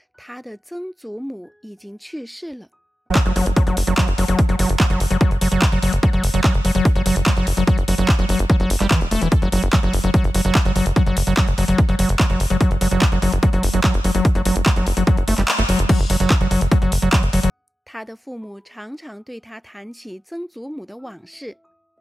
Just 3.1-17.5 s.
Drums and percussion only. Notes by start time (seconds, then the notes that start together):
3.15 kick, clap, closed hi-hat
3.26 closed hi-hat
3.36 open hi-hat
3.46 closed hi-hat
3.56 kick, closed hi-hat
3.67 closed hi-hat
3.77 open hi-hat
3.87 closed hi-hat
3.98 kick, clap, closed hi-hat
4.08 closed hi-hat
4.18 open hi-hat
4.28 closed hi-hat
4.39 kick, closed hi-hat
4.49 closed hi-hat
4.59 open hi-hat
4.69 closed hi-hat
4.80 kick, clap, closed hi-hat
4.90 closed hi-hat
5.00 open hi-hat
5.11 closed hi-hat
5.21 kick, closed hi-hat
5.31 closed hi-hat
5.41 open hi-hat
5.52 closed hi-hat
5.62 kick, clap, closed hi-hat
5.72 closed hi-hat
5.82 open hi-hat
5.93 closed hi-hat
6.03 kick, closed hi-hat
6.13 closed hi-hat
6.24 open hi-hat
6.34 closed hi-hat
6.44 kick, clap, closed hi-hat
6.54 closed hi-hat
6.65 open hi-hat
6.75 closed hi-hat
6.85 kick, closed hi-hat
6.95 closed hi-hat
7.06 open hi-hat
7.16 closed hi-hat
7.26 kick, clap, closed hi-hat
7.37 closed hi-hat
7.47 open hi-hat
7.57 closed hi-hat
7.67 kick, closed hi-hat
7.78 closed hi-hat
7.88 open hi-hat
7.98 closed hi-hat
8.08 kick, clap, closed hi-hat
8.19 closed hi-hat
8.29 open hi-hat
8.39 closed hi-hat
8.50 kick, closed hi-hat
8.60 closed hi-hat
8.70 open hi-hat
8.80 clap, closed hi-hat
8.91 kick, clap, closed hi-hat
9.01 closed hi-hat
9.11 open hi-hat
9.22 closed hi-hat
9.32 kick, closed hi-hat
9.42 closed hi-hat
9.52 open hi-hat
9.63 closed hi-hat
9.73 kick, clap, closed hi-hat
9.83 closed hi-hat
9.93 open hi-hat
10.04 closed hi-hat
10.14 kick, closed hi-hat
10.24 closed hi-hat
10.34 open hi-hat
10.45 closed hi-hat
10.55 kick, clap, closed hi-hat
10.65 closed hi-hat
10.76 open hi-hat
10.86 closed hi-hat
10.96 kick, closed hi-hat
11.06 closed hi-hat
11.17 open hi-hat
11.27 closed hi-hat
11.37 kick, clap, closed hi-hat
11.48 closed hi-hat
11.58 open hi-hat
11.68 closed hi-hat
11.78 kick, closed hi-hat
11.89 closed hi-hat
11.99 open hi-hat
12.09 closed hi-hat
12.19 kick, clap, closed hi-hat
12.30 closed hi-hat
12.40 open hi-hat
12.50 closed hi-hat
12.61 kick, closed hi-hat
12.71 closed hi-hat
12.81 open hi-hat
12.91 closed hi-hat
13.02 kick, clap, closed hi-hat
13.12 closed hi-hat
13.22 open hi-hat
13.32 closed hi-hat
13.43 kick, closed hi-hat
13.53 closed hi-hat
13.63 open hi-hat
13.74 closed hi-hat
13.84 kick, clap, closed hi-hat
13.94 closed hi-hat
14.04 open hi-hat
14.15 closed hi-hat
14.25 kick, closed hi-hat
14.35 closed hi-hat
14.45 open hi-hat
14.56 closed hi-hat
14.66 kick, clap, closed hi-hat
14.76 closed hi-hat
14.86 open hi-hat
14.97 closed hi-hat
15.07 kick, closed hi-hat
15.17 closed hi-hat
15.28 open hi-hat
15.38 clap, closed hi-hat
15.48 clap, closed hi-hat
15.58 closed hi-hat
15.69 open hi-hat
15.79 closed hi-hat
15.89 kick, closed hi-hat, crash
16.00 closed hi-hat
16.10 open hi-hat
16.20 closed hi-hat
16.30 kick, clap, closed hi-hat
16.41 closed hi-hat
16.51 open hi-hat
16.61 closed hi-hat
16.71 kick, closed hi-hat
16.82 closed hi-hat
16.92 open hi-hat
17.02 closed hi-hat
17.13 kick, clap, closed hi-hat
17.23 closed hi-hat
17.33 open hi-hat
17.43 closed hi-hat